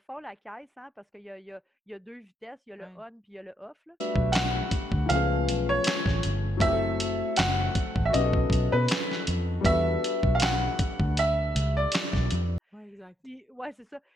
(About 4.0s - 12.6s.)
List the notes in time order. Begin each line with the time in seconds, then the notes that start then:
Already playing: G3 A3 B3 D4 F#4 E5
4.16 B1, kick
4.32 F#5, snare, clap, closed hi-hat
4.71 muted fingered electric bass stroke, kick, closed hi-hat
4.92 D2, kick
5.06 F3 A3 F5, closed hi-hat
5.10 C#2 B3 C#4
5.15 G#4
5.48 B1, closed hi-hat
5.69 C#5
5.84 snare, clap, closed hi-hat
6.06 A1, kick, snare
6.23 G1, closed hi-hat
6.57 F#3 A3, kick
6.61 F#1 C4 E4 E5, closed hi-hat
6.66 G4
6.72 A4
7.00 closed hi-hat
7.36 F#1 F#5, snare, clap, closed hi-hat
7.75 kick, closed hi-hat
7.96 A1, kick
8.05 F#4 E5
8.12 B1 B3 C#4 D#5, closed hi-hat
8.16 D#4 G4
8.25 A4
8.33 kick
8.50 B1, kick, closed hi-hat
8.72 B2 B4
8.88 snare, clap, closed hi-hat
9.11 snare
9.27 F2, closed hi-hat
9.61 G3 B3, kick
9.65 E2 D4 F#4 E5, closed hi-hat
9.70 A4
10.04 closed hi-hat
10.23 B1, kick
10.35 F5
10.40 F#5, snare, clap, closed hi-hat
10.79 muted fingered electric bass stroke, kick, closed hi-hat
11.00 D2, kick
11.17 E5, closed hi-hat
11.56 C#2, closed hi-hat
11.77 D5
11.92 snare, clap, closed hi-hat
12.13 B1, kick, snare
12.31 F2, closed hi-hat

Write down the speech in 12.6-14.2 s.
Oui, exact. ouais, c'est ça.